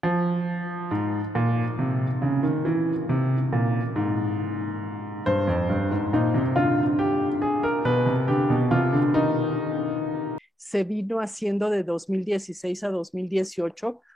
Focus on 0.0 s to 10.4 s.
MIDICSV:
0, 0, Header, 1, 2, 480
1, 0, Start_track
1, 0, Tempo, 872093
1, 20, Time_signature, 6, 3, 24, 8
1, 2900, Tempo, 862069
1, 5747, End_track
2, 0, Start_track
2, 0, Title_t, "Grand piano"
2, 0, Program_c, 0, 0
2, 18, Note_on_c, 0, 53, 76
2, 490, Note_off_c, 0, 53, 0
2, 501, Note_on_c, 0, 44, 66
2, 651, Note_off_c, 0, 44, 0
2, 744, Note_on_c, 0, 46, 69
2, 893, Note_off_c, 0, 46, 0
2, 983, Note_on_c, 0, 48, 60
2, 1132, Note_off_c, 0, 48, 0
2, 1221, Note_on_c, 0, 49, 61
2, 1337, Note_on_c, 0, 51, 67
2, 1338, Note_off_c, 0, 49, 0
2, 1457, Note_off_c, 0, 51, 0
2, 1459, Note_on_c, 0, 52, 65
2, 1609, Note_off_c, 0, 52, 0
2, 1702, Note_on_c, 0, 48, 68
2, 1850, Note_off_c, 0, 48, 0
2, 1941, Note_on_c, 0, 46, 61
2, 2089, Note_off_c, 0, 46, 0
2, 2178, Note_on_c, 0, 44, 71
2, 2876, Note_off_c, 0, 44, 0
2, 2896, Note_on_c, 0, 72, 81
2, 2897, Note_on_c, 0, 43, 56
2, 3013, Note_on_c, 0, 41, 57
2, 3015, Note_off_c, 0, 43, 0
2, 3133, Note_off_c, 0, 41, 0
2, 3136, Note_on_c, 0, 43, 58
2, 3254, Note_off_c, 0, 43, 0
2, 3257, Note_on_c, 0, 44, 55
2, 3363, Note_off_c, 0, 72, 0
2, 3374, Note_off_c, 0, 44, 0
2, 3381, Note_on_c, 0, 46, 58
2, 3382, Note_on_c, 0, 63, 67
2, 3496, Note_off_c, 0, 46, 0
2, 3498, Note_on_c, 0, 48, 60
2, 3529, Note_off_c, 0, 63, 0
2, 3614, Note_off_c, 0, 48, 0
2, 3617, Note_on_c, 0, 65, 75
2, 3618, Note_on_c, 0, 50, 62
2, 3766, Note_off_c, 0, 65, 0
2, 3857, Note_on_c, 0, 67, 71
2, 4006, Note_off_c, 0, 67, 0
2, 4096, Note_on_c, 0, 68, 65
2, 4214, Note_off_c, 0, 68, 0
2, 4216, Note_on_c, 0, 70, 70
2, 4317, Note_off_c, 0, 50, 0
2, 4334, Note_off_c, 0, 70, 0
2, 4337, Note_on_c, 0, 47, 59
2, 4338, Note_on_c, 0, 71, 79
2, 4454, Note_off_c, 0, 47, 0
2, 4454, Note_on_c, 0, 48, 59
2, 4487, Note_off_c, 0, 71, 0
2, 4573, Note_off_c, 0, 48, 0
2, 4576, Note_on_c, 0, 67, 71
2, 4577, Note_on_c, 0, 50, 62
2, 4694, Note_off_c, 0, 50, 0
2, 4698, Note_on_c, 0, 47, 59
2, 4726, Note_off_c, 0, 67, 0
2, 4815, Note_off_c, 0, 47, 0
2, 4816, Note_on_c, 0, 65, 75
2, 4818, Note_on_c, 0, 48, 61
2, 4934, Note_off_c, 0, 48, 0
2, 4936, Note_on_c, 0, 50, 68
2, 4966, Note_off_c, 0, 65, 0
2, 5053, Note_off_c, 0, 50, 0
2, 5056, Note_on_c, 0, 63, 82
2, 5057, Note_on_c, 0, 51, 72
2, 5747, Note_off_c, 0, 51, 0
2, 5747, Note_off_c, 0, 63, 0
2, 5747, End_track
0, 0, End_of_file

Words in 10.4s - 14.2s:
se vino haciendo de 2016 a 2018